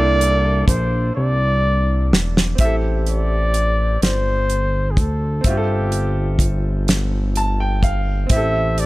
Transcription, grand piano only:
0.00 2.53 A#3 medium
0.00 2.55 D4 medium
0.00 2.57 E4 medium
0.00 2.58 A4 medium
2.55 5.39 C4 medium
2.55 5.40 E4 soft
2.62 5.42 G4 soft
2.62 5.43 A4 medium
5.41 8.24 C4 medium
5.41 8.26 E5 medium
5.47 8.27 F4 soft
5.47 5.54 G4 soft
5.57 8.32 A4 medium
7.37 7.58 A5 medium
7.60 7.82 G5 medium
7.84 8.27 F5 medium
8.27 8.85 C4 medium
8.27 8.85 E4 soft
8.33 8.85 G4 soft
8.33 8.85 A4 medium

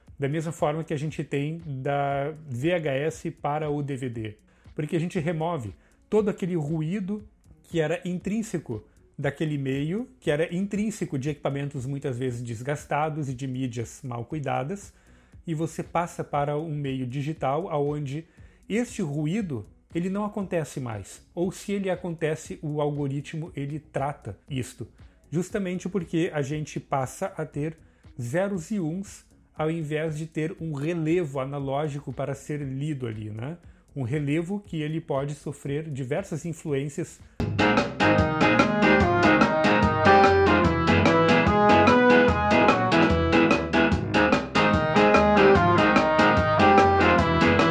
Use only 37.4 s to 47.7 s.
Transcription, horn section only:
38.02 38.39 D#3 medium
38.02 38.39 D#4 medium
38.43 38.83 G#3 medium
38.43 38.83 G#4 medium
38.84 39.01 G3 medium
38.84 39.01 G4 medium
39.02 39.24 F3 medium
39.02 39.24 F4 medium
39.24 40.06 D#3 medium
39.24 40.06 D#4 medium
40.05 40.43 G3 loud
40.05 40.43 G4 loud
40.47 40.65 F3 medium
40.47 40.65 F4 medium
40.64 41.04 E3 medium
40.64 41.04 E4 medium
41.05 41.43 E3 medium
41.05 41.43 E4 medium
41.47 41.87 G#3 medium
41.47 41.87 G#4 loud
41.87 42.28 B3 medium
41.87 42.28 B4 loud
42.28 42.69 G#3 medium
42.28 42.69 G#4 medium
42.71 42.92 F#3 medium
42.71 42.92 F#4 medium
42.92 43.70 E3 medium
42.92 43.70 E4 medium
44.55 44.93 D#3 medium
44.55 44.93 D#4 medium
44.95 45.36 G#3 loud
44.95 45.36 G#4 loud
45.36 45.55 G3 medium
45.36 45.55 G4 loud
45.55 45.78 F3 medium
45.55 45.78 F4 loud
45.77 46.59 D#3 medium
45.77 46.59 D#4 medium
46.59 47.00 G3 loud
46.59 47.00 G4 loud
47.00 47.18 F3 medium
47.00 47.18 F4 medium
47.18 47.58 E3 medium
47.18 47.58 E4 medium
47.59 47.71 E3 medium
47.59 47.71 E4 medium

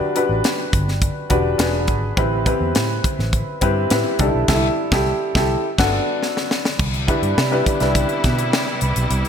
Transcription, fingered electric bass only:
0.29 0.41 A1 medium
0.73 1.08 G1 medium
1.30 1.54 E1 medium
1.59 1.88 E1 medium
1.88 2.11 G#1 medium
2.17 2.52 A1 loud
2.61 2.72 E2 medium
2.76 2.99 A2 medium
3.19 3.42 A1 medium
3.62 3.85 G2 medium
3.91 4.02 A2 medium
4.19 4.31 C2 medium
4.35 4.46 B1 medium
4.48 4.68 C2 loud
4.92 5.11 C2 medium
5.35 5.55 C2 medium
5.78 5.98 G1 medium
6.79 7.14 C2 medium
7.22 7.34 G2 medium
7.38 7.61 C3 loud
7.81 8.04 C2 medium
8.24 8.53 B2 medium
8.53 8.65 C3 medium
8.82 8.94 C2 medium
8.96 9.08 B1 medium
9.11 9.22 C2 loud

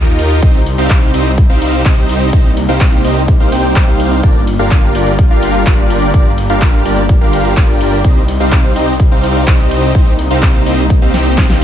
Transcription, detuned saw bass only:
0.00 0.40 D#2 loud
0.43 0.76 C2 loud
0.78 1.12 C2 loud
1.14 1.47 C2 loud
1.50 1.83 C2 loud
1.85 2.31 C2 loud
2.33 2.66 C2 loud
2.69 3.02 C2 loud
3.04 3.38 C2 loud
3.40 3.50 C2 loud
3.52 3.85 C2 loud
3.88 4.21 C2 medium
4.24 4.57 G1 medium
4.59 4.93 G1 loud
4.95 5.28 G1 loud
5.31 5.64 G1 loud
5.66 6.12 G1 loud
6.14 6.47 G1 loud
6.50 6.83 G1 loud
6.85 7.19 G1 loud
7.21 7.54 G1 loud
7.57 8.02 G1 loud
8.04 8.38 C2 loud
8.40 8.73 C2 loud
8.76 9.09 C2 loud
9.12 9.45 C2 loud
9.47 9.93 C2 loud
9.95 10.28 C2 medium
10.31 10.64 C2 loud
10.66 11.00 C2 loud
11.02 11.12 C2 loud
11.14 11.47 C2 medium
11.50 11.63 C2 medium

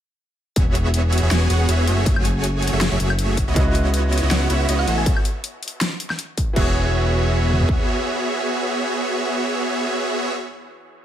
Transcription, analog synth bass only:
0.56 1.21 E1 loud
1.23 1.30 E1 loud
1.31 1.48 E1 loud
1.50 1.67 E1 loud
1.69 1.89 E1 medium
1.88 2.14 F#1 loud
2.17 2.71 F#1 loud
2.73 2.89 F#1 loud
2.92 2.98 F#1 loud
3.00 3.46 F#1 loud
3.48 3.55 C#2 loud
3.56 4.21 C#2 loud
4.23 4.30 C#2 loud
4.31 4.48 C#2 loud
4.50 4.67 C#2 loud
4.69 4.86 C#2 loud
4.88 5.12 A1 loud
6.56 7.65 E1 loud

